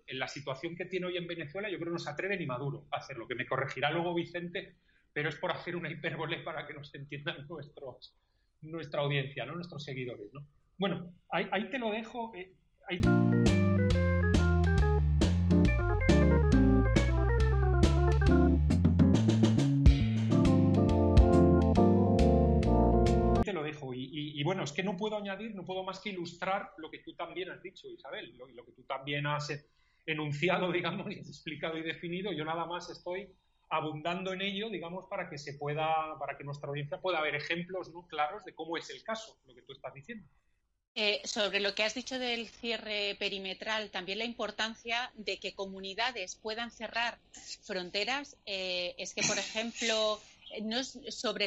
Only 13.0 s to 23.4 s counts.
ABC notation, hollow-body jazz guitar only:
X:1
M:4/4
L:1/8
Q:"Swing" 1/4=138
K:Dm
V:1 name="Hollow-body jazz guitar"
[F,D]4- [F,D] z3 | z3 [F,_A,D] z2 [F,A,D] z | [G,^B,^C] z6 z | [D,F,CE] z2 [G,C^C] z4 |
z [D,F,CE]3 z2 [D,F,CE] z | [G,B,FA] z6 z |]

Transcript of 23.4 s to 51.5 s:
te lo dejo. Y, bueno, es que no puedo añadir, no puedo más que ilustrar lo que tú también has dicho, Isabel, lo, lo que tú también has enunciado, digamos, y explicado y definido. Yo nada más estoy abundando en ello, digamos, para que se pueda, para que nuestra audiencia pueda ver ejemplos ¿no? claros de cómo es el caso, lo que tú estás diciendo. Eh, sobre lo que has dicho del cierre perimetral, también la importancia de que comunidades puedan cerrar fronteras. Eh, es que, por ejemplo, no sobre